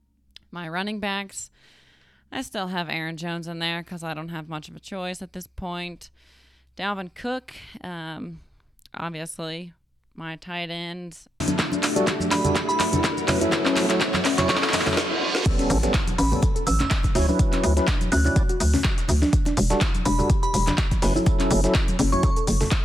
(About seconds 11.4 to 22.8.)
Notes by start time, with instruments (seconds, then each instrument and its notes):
Already playing: analog synth pad B3 E4 F#4 C#5 E5, ambient pad D4 A4 E5, riser
11.47 synth arpeggio sound D4, closed hi-hat, high conga, shaker
11.58 analog synth pad A3 F#4 G4 D5 E5, ambient pad E4, kick, clap, closed hi-hat, shaker
11.71 synth arpeggio sound D4, muted conga, shaker
11.78 ambient pad B4 F#5
11.83 clap, open hi-hat, shaker
11.96 tonewheel organ G3 D4 F#4 A4, closed hi-hat, muted conga, shaker
12.07 synth arpeggio sound E4, kick, clap, closed hi-hat, shaker
12.20 high conga, shaker
12.31 synth arpeggio sound D4, synth bell B5, clap, open hi-hat, muted conga, shaker
12.44 tonewheel organ G3 D4 F#4 A4, closed hi-hat, low conga, shaker
12.55 synth arpeggio sound G4, kick, clap, closed hi-hat, muted conga, shaker
12.69 synth arpeggio sound G4, synth bell B5, shaker
12.79 synth bell B5, clap, open hi-hat, high conga, shaker
12.92 synth arpeggio sound D4, closed hi-hat, muted conga, low conga, shaker
13.04 kick, clap, closed hi-hat, shaker
13.17 muted conga, shaker
13.28 tonewheel organ F#3 C#4 E4 B4, analog synth pad A3 F#4 C#5 E5, ambient pad F#4, clap, open hi-hat, low conga, shaker
13.41 tonewheel organ F#3 C#4 E4 A4, synth arpeggio sound E4, closed hi-hat, high conga, shaker
13.52 kick, clap, closed hi-hat, muted conga, shaker
13.57 ambient pad C#5
13.65 synth arpeggio sound C#4, clap, shaker
13.76 clap, open hi-hat, muted conga, shaker
13.89 tonewheel organ F#3 C#4 E4 A4, clap, closed hi-hat, shaker
14.01 synth arpeggio sound E4, kick, clap, closed hi-hat, shaker
14.14 clap, muted conga, high conga, shaker
14.25 synth arpeggio sound C#4, clap, open hi-hat, shaker
14.38 tonewheel organ F#3 C#4 E4 C#5, synth bell C#6, clap, closed hi-hat, muted conga, low conga, shaker
14.49 synth arpeggio sound A4, synth bell C#6, kick, clap, closed hi-hat, reverse cymbal, shaker
14.56 clap
14.62 synth arpeggio sound A4, clap, shaker
14.68 clap
14.73 clap, open hi-hat, muted conga, high conga, shaker
14.80 clap
14.86 tonewheel organ F#3 C#4 E4 A4, synth arpeggio sound A4, clap, open hi-hat, low conga, shaker
14.92 clap
14.97 synth arpeggio sound E5, snare
15.11 synth arpeggio sound E4
15.35 synth arpeggio sound F#4, snare
15.45 tonewheel organ G3 B3 C#4 A4, kick, closed hi-hat, crash, tambourine, impact, muted conga, shaker
15.59 synth arpeggio sound C#4, snare, closed hi-hat, shaker
15.70 fm bass A1, open hi-hat, tambourine, shaker
15.83 tonewheel organ G3 B3 C#4 A4, snare, closed hi-hat, muted conga, shaker
15.94 synth arpeggio sound E4, kick, snare, clap, closed hi-hat, tambourine, shaker
16.07 closed hi-hat, muted conga, high conga, shaker
16.18 fm bass A1, synth arpeggio sound C#4, synth bell B5, open hi-hat, tambourine, shaker
16.31 tonewheel organ G3 B3 C#4 A4, low conga, shaker
16.42 synth arpeggio sound A4, kick, closed hi-hat, tambourine, muted conga, shaker
16.56 synth arpeggio sound A4, closed hi-hat, shaker
16.66 fm bass A1, synth bell E6, open hi-hat, tambourine, muted conga, high conga, shaker
16.80 synth arpeggio sound C#4, synth bell E6, clap, closed hi-hat, low conga, shaker
16.91 kick, snare, clap, closed hi-hat, tambourine, shaker
17.03 kick, snare, closed hi-hat, muted conga, shaker
17.15 fm bass D2, tonewheel organ F#3 C#4 E4 C#5, snare, open hi-hat, low conga, shaker
17.28 tonewheel organ F#3 C#4 E4 B4, synth arpeggio sound D4, muted conga, high conga, shaker
17.39 kick, closed hi-hat, tambourine, shaker
17.52 synth arpeggio sound C#4, clap, closed hi-hat, shaker
17.63 fm bass D2, open hi-hat, tambourine, muted conga, shaker
17.76 tonewheel organ F#3 C#4 E4 B4, snare, closed hi-hat, shaker
17.87 synth arpeggio sound D4, kick, snare, clap, closed hi-hat, tambourine, shaker
18.01 closed hi-hat, high conga, shaker
18.12 fm bass D2, synth arpeggio sound C#4, synth bell F#6, open hi-hat, tambourine, shaker
18.24 tonewheel organ F#3 C#4 E4 D5, synth bell F#6, muted conga, low conga, shaker
18.36 synth arpeggio sound F#4, kick, closed hi-hat, tambourine, shaker
18.49 synth arpeggio sound F#4, closed hi-hat, muted conga, shaker
18.60 fm bass D2, open hi-hat, tambourine, high conga, shaker
18.74 synth arpeggio sound C#4, snare, open hi-hat, low conga, shaker
18.84 kick, snare, clap, closed hi-hat, tambourine, muted conga, shaker
18.98 snare, closed hi-hat, shaker
19.08 fm bass D2, open hi-hat, tambourine, muted conga, low conga, shaker
19.21 synth arpeggio sound D4, snare, high conga, shaker
19.33 kick, closed hi-hat, tambourine, shaker
19.45 synth arpeggio sound D4, snare, closed hi-hat, muted conga, shaker
19.57 fm bass E1, open hi-hat, tambourine, shaker
19.70 tonewheel organ G3 D4 F#4 A4, snare, closed hi-hat, muted conga, shaker
19.81 synth arpeggio sound E4, kick, snare, clap, closed hi-hat, tambourine, shaker
19.94 closed hi-hat, high conga, shaker
20.05 fm bass E1, synth arpeggio sound D4, synth bell B5, open hi-hat, tambourine, muted conga, shaker
20.18 tonewheel organ G3 D4 F#4 A4, low conga, shaker
20.29 synth arpeggio sound G4, kick, closed hi-hat, tambourine, muted conga, shaker
20.43 synth arpeggio sound G4, synth bell B5, closed hi-hat, shaker
20.53 fm bass E1, synth bell B5, open hi-hat, tambourine, high conga, shaker
20.67 synth arpeggio sound D4, clap, closed hi-hat, muted conga, low conga, shaker
20.78 kick, snare, clap, closed hi-hat, tambourine, shaker
20.91 kick, snare, closed hi-hat, muted conga, shaker
21.02 fm bass F#1, tonewheel organ F#3 C#4 E4 B4, snare, open hi-hat, low conga, shaker
21.15 tonewheel organ F#3 C#4 E4 A4, synth arpeggio sound E4, high conga, shaker
21.26 kick, closed hi-hat, tambourine, muted conga, shaker
21.39 synth arpeggio sound C#4, clap, closed hi-hat, shaker
21.50 fm bass F#1, open hi-hat, tambourine, muted conga, shaker
21.63 tonewheel organ F#3 C#4 E4 A4, snare, closed hi-hat, shaker
21.75 synth arpeggio sound E4, kick, snare, clap, closed hi-hat, tambourine, shaker
21.88 closed hi-hat, muted conga, high conga, shaker
21.99 fm bass F#1, synth arpeggio sound C#4, open hi-hat, tambourine, shaker
22.12 tonewheel organ F#3 C#4 E4 C#5, synth bell C#6, muted conga, low conga, shaker
22.23 synth arpeggio sound A4, synth bell C#6, kick, closed hi-hat, tambourine, shaker
22.36 synth arpeggio sound A4, closed hi-hat, shaker
22.47 fm bass F#1, open hi-hat, tambourine, muted conga, high conga, shaker
22.61 synth arpeggio sound A4, snare, open hi-hat, low conga, shaker
22.71 synth arpeggio sound E5, kick, snare, clap, closed hi-hat, tambourine, shaker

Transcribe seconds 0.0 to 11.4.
My running backs, I still have Aaron Jones in there because I don't have much of a choice at this point. Dalvin Cook, um, obviously, my tight end